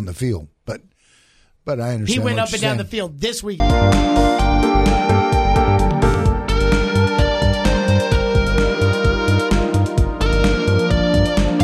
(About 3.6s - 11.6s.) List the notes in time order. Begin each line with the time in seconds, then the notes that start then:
Already playing: A#3 D4 F4 F5
3.70 D4 F4 A#4, kick, closed hi-hat
3.81 G2
3.93 G1 F5, snare, clap, closed hi-hat
4.16 G1 D4 F4 A#4, open hi-hat
4.39 G1 G3 A4 A#4 G5, closed hi-hat
4.51 G1
4.63 A#3 G4 A4, closed hi-hat
4.74 G1
4.86 G1, snare, closed hi-hat
5.09 G2 A#3 G4 A4, closed hi-hat
5.32 kick, closed hi-hat
5.44 G1
5.56 A#3 G4 A4, kick, closed hi-hat
5.67 G2
5.79 G1, closed hi-hat, high tom
5.91 mid tom
6.02 G1 A#3 G4 A4, mid tom, open hi-hat
6.14 floor tom
6.26 G1 G3 D4 A#4 A5, kick, closed hi-hat
6.49 G1 A#4, closed hi-hat
6.61 G1, closed hi-hat
6.72 G1, snare, closed hi-hat
6.95 G2, closed hi-hat
7.07 closed hi-hat
7.18 G1 D5, kick, closed hi-hat
7.42 G2, kick, closed hi-hat
7.54 closed hi-hat
7.65 G1 C5, snare, closed hi-hat
7.88 G2, closed hi-hat
8.00 closed hi-hat
8.11 G1 D#4 F4 A#4, kick, closed hi-hat
8.35 G1, kick, closed hi-hat
8.46 G1, closed hi-hat
8.58 G1, snare, closed hi-hat
8.81 G2, closed hi-hat
8.93 closed hi-hat
9.05 G1, kick, closed hi-hat
9.28 G2, closed hi-hat
9.40 closed hi-hat
9.51 G1, snare, closed hi-hat
9.74 G2, closed hi-hat
9.86 closed hi-hat
9.98 G1 F3 A#3 D4, kick, closed hi-hat
10.21 G1 A#4, closed hi-hat
10.33 G1, closed hi-hat
10.44 G1, snare, closed hi-hat
10.67 G2, closed hi-hat
10.79 closed hi-hat
10.91 G1 D5, kick, closed hi-hat
11.14 G2, kick, closed hi-hat
11.26 closed hi-hat
11.37 G1, snare, closed hi-hat
11.60 closed hi-hat